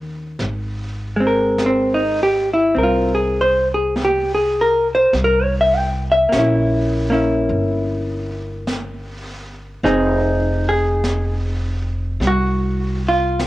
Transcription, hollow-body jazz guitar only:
Already playing: D#3 A#3 C#4 G4
1.16 G#3
1.20 C4
1.27 A#4
1.66 C4
1.94 D#4
2.23 G4
2.54 E4
2.75 C4 A#4
2.83 F4
3.15 G#4
3.41 C5
3.74 G#4
4.04 G4
4.34 G#4
4.61 A#4
4.95 C5
5.24 A#4
5.43 C#5
5.61 E5
5.77 G5
6.12 E5
6.29 A#3
6.34 C#4
6.39 E4
7.10 A#3 C#4 E4
9.84 C4 D#4 G#4
10.69 G#4
12.27 F#4
13.08 F4

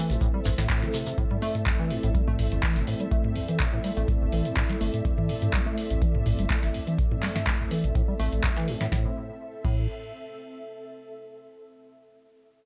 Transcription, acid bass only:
Already playing: E3
0.10 A2
0.21 A2
0.34 G3
0.45 G2
0.58 A2
0.70 A2
0.82 E3
0.94 C3
1.07 C3
1.18 A2
1.31 G3
1.42 A3
1.66 A1
1.79 E3
1.90 A2
2.03 A2
2.15 G3
2.28 A3
2.52 A1
2.63 E3
2.76 A2
2.87 A2
3.00 G3
3.11 A3
3.36 A1
3.49 E3
3.60 A2
3.73 A2
3.84 G3
3.97 A3
4.21 A1
4.32 E3
4.45 A2
4.57 A2
4.69 G3
4.81 A3
5.05 A1
5.18 E3
5.29 A2
5.42 A2
5.53 G3
5.66 A3
5.90 A1
6.02 E3
6.15 A2
6.26 A2
6.39 G3
6.50 A3
6.74 A1
6.87 E3
6.99 A2
7.11 A2
7.23 G3
7.36 A3
7.60 A1
7.71 E3
7.84 A2
7.95 A2
8.08 G3
8.19 A3
8.44 A1
8.57 E3
8.68 A2
8.81 A2
8.92 A2
9.65 A2

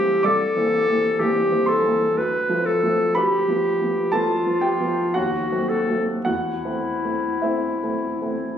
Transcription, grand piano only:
Already playing: E3 G3 C4 E5 F5 E6 F6
0.23 C2 D5 D6
0.56 E3 A#3 C4
0.88 E3 A#3 C4
1.19 E3 A#3 C4
1.51 E3 A#3 C4
1.66 C5 C6
1.84 E3 A#3 C4
2.17 D2
2.49 F3 A3 C4
2.83 F3 A3 C4
3.15 D2 B4 B5
3.48 F3 B3
3.81 F3 B3
4.12 F3 B3 A4 A5
4.46 F3 B3
4.61 G4 G5
4.80 F3 B3
5.14 D#2 F#4 F#5
5.51 F#3 A3 C4
5.88 F#3 A3 C4
6.25 E2 F#4 F#5
6.65 A3 C4
7.04 A3 C4
7.42 A3 C4 E4 E5
7.83 A3 C4
8.22 A3 C4

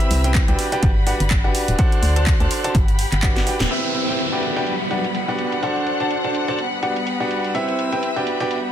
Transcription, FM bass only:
0.11 C2
0.48 C2
0.83 G1
1.20 G1
1.68 D1
2.03 D2
2.40 D2
2.75 G1
3.12 G1
3.60 D1

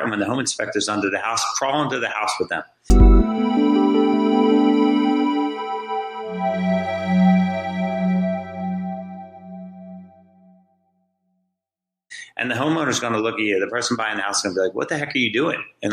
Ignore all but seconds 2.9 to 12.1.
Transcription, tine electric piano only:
Already playing: G3 B3 E4 F#4 G4
3.00 E4
3.19 A3
3.38 B3
3.57 D4
3.76 G4
3.95 A4
4.13 A3
4.32 B3
4.51 D4

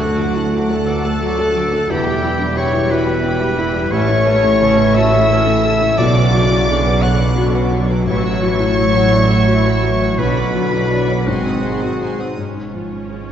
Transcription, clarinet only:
Already playing: F#4
0.87 A4
1.90 G4
2.57 C#5
2.91 B4
3.92 C#5
4.94 E5
5.98 D5
7.02 F#5
8.08 C#5
10.19 B4
11.27 F#4

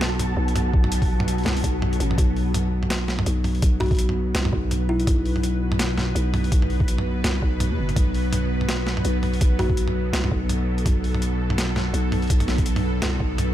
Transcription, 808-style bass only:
Already playing: B1
0.37 B1
0.74 B1
1.45 C2
1.64 B1
2.00 A1
2.18 B1
3.26 B1
3.62 B1
4.35 C2
4.53 B1
5.07 B1
6.15 B1
6.52 B1
7.24 C2
7.42 B1
7.71 E2
7.78 F#1
7.96 B1
9.05 B1
9.41 B1
10.13 C2
10.31 B1
10.86 B1
11.94 B1
12.30 B1
13.02 C2
13.20 B1

